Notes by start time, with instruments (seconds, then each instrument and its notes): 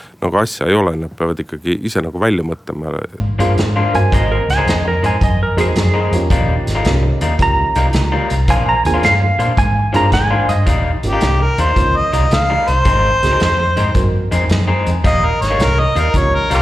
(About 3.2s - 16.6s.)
3.39 fingered electric bass G2, clean electric guitar F3 A#3 D4 F4, upright piano A#3 C4 D4 F4 G#4, closed hi-hat
3.57 fingered electric bass G#2, snare, closed hi-hat
3.76 clean electric guitar F3 A#3 D4 F4
3.93 fingered electric bass G2, upright piano A#3 C4 D#4 F#4 A#4, electric slide guitar G#5, closed hi-hat
4.12 fingered electric bass G#1, clean electric guitar D#3 G#3 C4 D#4, electric slide guitar D#5, kick, closed hi-hat
4.32 electric slide guitar A#4
4.49 fingered electric bass C#2, electric slide guitar G#5, snare, closed hi-hat
4.57 clean electric guitar D#3 G#3 C4 D#4
4.66 fingered electric bass F2, electric slide guitar D#5, snare, closed hi-hat
4.85 electric slide guitar A#4, muted clean electric guitar stroke
5.03 fingered electric bass G#2, clean electric guitar D#3 G#3 C4 D#4, electric slide guitar G#5, closed hi-hat
5.21 fingered electric bass F#2, electric slide guitar D#5, kick, closed hi-hat
5.43 electric slide guitar A#4
5.57 fingered electric bass F2, clean electric guitar D#3 G#3 C4 D#4, upright piano A#3 C4 D#4 F#4 G#4, electric slide guitar G#4, closed hi-hat
5.75 fingered electric bass F#2, snare, closed hi-hat
5.94 clean electric guitar D#3 G#3 C4 D#4
6.11 fingered electric bass F2, upright piano A#3 C#4 D#4 F4 G4, closed hi-hat
6.30 fingered electric bass D#1, clean electric guitar D#3 G3 A#3 D#4, kick, closed hi-hat
6.67 fingered electric bass G#1, snare, closed hi-hat
6.75 clean electric guitar D#3 G3 A#3 D#4
6.85 fingered electric bass C2, upright piano A#3 C#4 D#4 F4 G4, snare, closed hi-hat
7.03 muted clean electric guitar stroke
7.21 fingered electric bass D#2, clean electric guitar D#3 G3 A#3 D#4, closed hi-hat
7.39 fingered electric bass C#2, upright piano A#3 C#4 D#4 F4 G4, electric slide guitar A#5, kick, closed hi-hat
7.75 fingered electric bass C2, clean electric guitar D#3 G3 A#3 D#4, closed hi-hat
7.93 fingered electric bass C#2, snare, closed hi-hat
8.12 clean electric guitar D#3 G3 A#3 D#4
8.30 fingered electric bass C2, closed hi-hat
8.48 fingered electric bass A#1, clean electric guitar F3 A#3 D4 F4, electric slide guitar G#5, kick, closed hi-hat
8.69 electric slide guitar A#5
8.85 fingered electric bass D#2, upright piano A#3 C4 D4 F4 G#4, electric slide guitar G#5, closed hi-hat
8.94 clean electric guitar F3 A#3 D4 F4
9.03 fingered electric bass G2, electric slide guitar F5, snare, closed hi-hat
9.20 muted clean electric guitar stroke
9.39 fingered electric bass A#2, clean electric guitar F3 A#3 D4 F4, closed hi-hat
9.57 fingered electric bass G#2, electric slide guitar G#5, kick, closed hi-hat
9.93 fingered electric bass G2, clean electric guitar F3 A#3 D4 F4, upright piano A#3 C4 D4 F4 G#4, electric slide guitar A#5, closed hi-hat
10.12 fingered electric bass G#2, electric slide guitar G#5, kick, snare, closed hi-hat
10.30 clean electric guitar F3 A#3 D4 F4
10.49 fingered electric bass G2, electric slide guitar D#5, closed hi-hat
10.66 fingered electric bass D#1, clean electric guitar D#3 G3 A#3 D#4, kick, closed hi-hat
11.03 fingered electric bass G#1, upright piano A#3 C#4 D#4 F4 G4, harmonica G4, closed hi-hat
11.13 clean electric guitar D#3 G3 A#3 D#4
11.21 fingered electric bass C2, snare, closed hi-hat
11.40 harmonica A#4, muted clean electric guitar stroke
11.58 fingered electric bass D#2, clean electric guitar D#3 G3 A#3 D#4, harmonica C5, closed hi-hat
11.76 fingered electric bass C#2, upright piano A#3 C#4 D#4 F4 A#4, kick, closed hi-hat
11.97 harmonica D#5
12.13 fingered electric bass C2, clean electric guitar D#3 G3 A#3 D#4, closed hi-hat
12.31 fingered electric bass C#2, harmonica F5, snare, closed hi-hat
12.50 clean electric guitar D#3 G3 A#3 D#4
12.67 fingered electric bass C2, harmonica C5, closed hi-hat
12.85 fingered electric bass G#1, clean electric guitar D#3 G#3 C4 D#4, kick, closed hi-hat
13.23 fingered electric bass C#2, upright piano A#3 C4 D#4 F#4 G#4, snare, closed hi-hat
13.31 clean electric guitar D#3 G#3 C4 D#4
13.40 fingered electric bass F2, snare, closed hi-hat
13.58 muted clean electric guitar stroke
13.76 fingered electric bass G#2, clean electric guitar D#3 G#3 C4 D#4, closed hi-hat
13.95 fingered electric bass F#2, upright piano A#3 C4 D#4 F#4 A#4, kick, closed hi-hat
14.31 fingered electric bass F2, clean electric guitar D#3 G#3 C4 D#4, closed hi-hat
14.49 fingered electric bass F#2, snare, closed hi-hat
14.68 clean electric guitar D#3 G#3 C4 D#4
14.87 fingered electric bass F2, closed hi-hat
15.04 fingered electric bass D#1, clean electric guitar D#3 G3 A#3 D#4, harmonica D#5, kick, closed hi-hat
15.26 harmonica A#4
15.41 fingered electric bass G#1, harmonica C#5, snare, closed hi-hat
15.50 clean electric guitar D#3 G3 A#3 D#4
15.59 fingered electric bass C2, snare, closed hi-hat
15.63 harmonica A#4
15.78 harmonica D#5, muted clean electric guitar stroke
15.95 fingered electric bass D#2, clean electric guitar D#3 G3 A#3 D#4, harmonica A#4, closed hi-hat
16.14 fingered electric bass C#2, upright piano A#3 C#4 D#4 F4 G4, harmonica C#5, kick, closed hi-hat
16.35 harmonica A#4
16.50 fingered electric bass C2, clean electric guitar D#3 G3 A#3 D#4, closed hi-hat
16.54 harmonica F4 G4 A#4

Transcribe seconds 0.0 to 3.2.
nagu asja ei ole, nad peavad ikkagi ise nagu välja mõtlema,